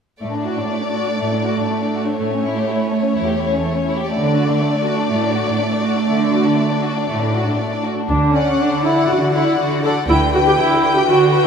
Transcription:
0.21 A2 A3 D5
0.33 D4
0.46 F#4
0.58 D4
0.71 A3
0.83 D4
0.94 F#4
1.08 D4
1.20 A2 A3
1.33 D4
1.45 F#4
1.58 D4
1.70 A3
1.83 D4
1.95 F#4
2.07 D4
2.18 A2 A3 C#5
2.32 C#4
2.45 E4
2.56 G4
2.68 E4
2.80 C#4
2.92 A3
3.04 C#4
3.16 E2 E4
3.27 G4
3.39 E4
3.51 C#4
3.63 A3
3.76 C#4
3.88 E4
3.99 G4
4.12 D3 A3 D5
4.24 D4
4.36 F#4
4.47 D4
4.61 A3
4.73 D4
4.85 F#4
4.98 D4
5.11 A2 A3
5.23 D4
5.35 F#4
5.47 D4
5.60 A3
5.72 D4
5.84 F#4
5.97 D4
6.09 D3 A3
6.21 D4
6.33 F#4
6.46 D4
6.58 A3
6.71 D4
6.83 F#4
6.95 D4
7.08 A2 A3
7.21 D4
7.34 F#4
7.47 D4
7.59 A3
7.72 D4
7.85 F#4
7.99 D4
8.09 D2 D3 D4
8.35 C#4 D5 F#5
8.60 D3 D4
8.85 E4 D5 F#5
9.10 D3 F#4
9.34 E4 D5 F#5
9.60 D3 F#4
9.84 A4 D5 F#5
10.08 D2 D3 E4 B4 G5
10.33 F#4 B4 G5
10.47 G4
10.58 D3 E4
10.82 B4 G5
10.95 G4
11.06 D3 F#4
11.31 B4 G5

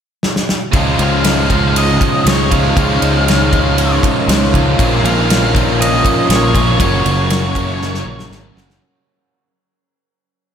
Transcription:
0.23 snare
0.36 snare
0.49 snare
0.72 C#2 C#3 F3 G#3 C#4 D#4 F4 G#4 C#5, kick, ride
0.99 C#2, ride
1.03 F5
1.24 snare, ride
1.49 C#3 F3 G#3 C#4, kick, ride
1.76 D#5, ride
2.01 kick, ride
2.24 C#2 C#3 F3 G#3 C#4 C#5, snare, ride
2.50 C#3 F3 G#3 C#4 F4 F5, kick, ride
2.75 C#2 C#3 F3 G#3 C#4 A#4, kick, ride
2.79 C#4 F4
3.02 C#2, ride
3.28 snare, ride
3.51 C#3 F3 G#3 C#4, kick, ride
3.78 ride
4.03 kick, ride
4.27 C#2 C#3 F3 G#3 C#4, snare, ride
4.53 C#3 F3 G#3 C#4 F4, kick, ride
4.77 A#1 A#2 F3 A#3 C#4 F4 C#5, kick, ride
5.04 A#1 F5, ride
5.30 snare, ride
5.53 A#2 F3 A#3 C#4, kick, ride
5.81 D#5, ride
6.05 kick, ride
6.28 A#1 A#2 F3 A#3 C#4 C#5, snare, ride
6.54 A#2 F3 A#3 C#4 F4, kick, ride
6.78 F#1 F#2 C#3 F#3 A#3 C#4 F#4 A#4 C#5, kick, ride
7.06 F#1, ride
7.30 snare, ride
7.54 F#2 C#3 F#3 A#3 C#4, kick, ride
7.81 snare
7.94 snare
8.05 A#1
8.19 snare
8.30 G#1 F#2 C#3 F#3 A#3 C#4, snare
8.55 F#1 F#2 C#3 F#3 A#3 C#4 F#4, snare
8.70 snare

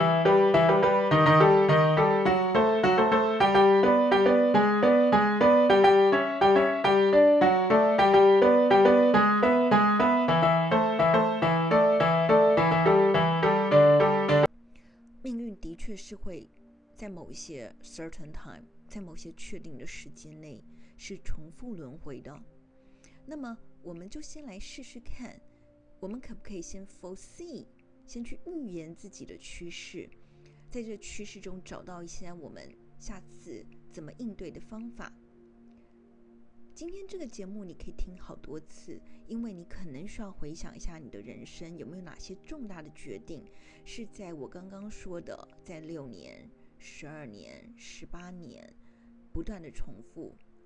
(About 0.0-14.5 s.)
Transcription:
Already playing: E3 E4 E5
0.25 G3 G4 B4
0.54 E3 E4 E5
0.68 G3 G4 B4
0.82 G3 G4 B4
1.11 D#3 D#4 D#5
1.26 D#3 D#4 D#5
1.40 G3 G4 A4
1.69 D#3 D#4 D#5
1.97 G3 G4 A4
2.25 F#3 F#4 F#5
2.55 A3 A4 C5
2.83 F#3 F#4 F#5
2.97 A3 A4 C5
3.12 A3 A4 C5
3.40 G3 G4 G5
3.54 G3 G4 G5
3.83 B3 B4 D5
4.11 G3 G4 G5
4.26 B3 B4 D5
4.54 G#3 G#4 G#5
4.83 B3 B4 D5
5.12 G#3 G#4 G#5
5.41 B3 B4 D5
5.70 G3 G4 G5
5.84 G3 G4 G5
6.12 C#4 C#5 E5
6.41 G3 G4 G5
6.55 C#4 C#5 E5
6.84 G3 G4 G5
7.13 D4 D5
7.41 F#3 F#4 F#5
7.70 A3 A4 D5
7.98 G3 G4 G5
8.13 G3 G4 G5
8.42 B3 B4 D5
8.70 G3 G4 G5
8.85 B3 B4 D5
9.14 G#3 G#4 G#5
9.43 B3 B4 E5
9.71 G#3 G#4 G#5
9.99 B3 B4 E5
10.28 E3 E4 E5
10.42 E3 E4 E5
10.71 A3 A4 C5
10.99 E3 E4 E5
11.13 A3 A4 C5
11.42 E3 E4 E5
11.71 A3 A4 D5
12.00 E3 E4 E5
12.29 A3 A4 D5
12.57 E3 E4 E5
12.71 E3 E4 E5
12.86 G3 G4 A4
13.14 E3 E4 E5
13.42 G3 G4 A4
13.71 D3 D4 D5
14.00 G3 G4 A4
14.28 D3 D4 D5

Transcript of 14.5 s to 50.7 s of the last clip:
命运的确是会 在某一些 certain time。在某些确定的时间内是重复轮回的，那么我们就先来试试看，我们可不可以先 foresee，先去预言自己的趋势，在这趋势中找到一些我们下次怎么应对的方法。今天这个节目你可以听好多次，因为你可能需要回想一下你的人生有没有哪些重大的决定是在我刚刚说的，在六年。十二年、十八年，不断的重复，